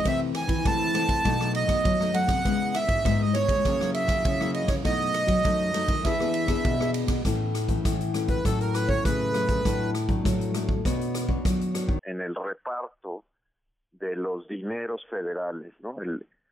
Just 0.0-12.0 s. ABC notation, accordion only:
X:1
M:4/4
L:1/16
Q:1/4=100
K:E
V:1 name="Accordion"
e2 g2 a6 d4 f2- | f2 e3 d c4 e4 d c | d8 e6 z2 | [K:A] z6 z B A _B =B c B4- |
B2 z12 z2 |]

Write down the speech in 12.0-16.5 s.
en el reparto de los dineros federales, ¿no? El,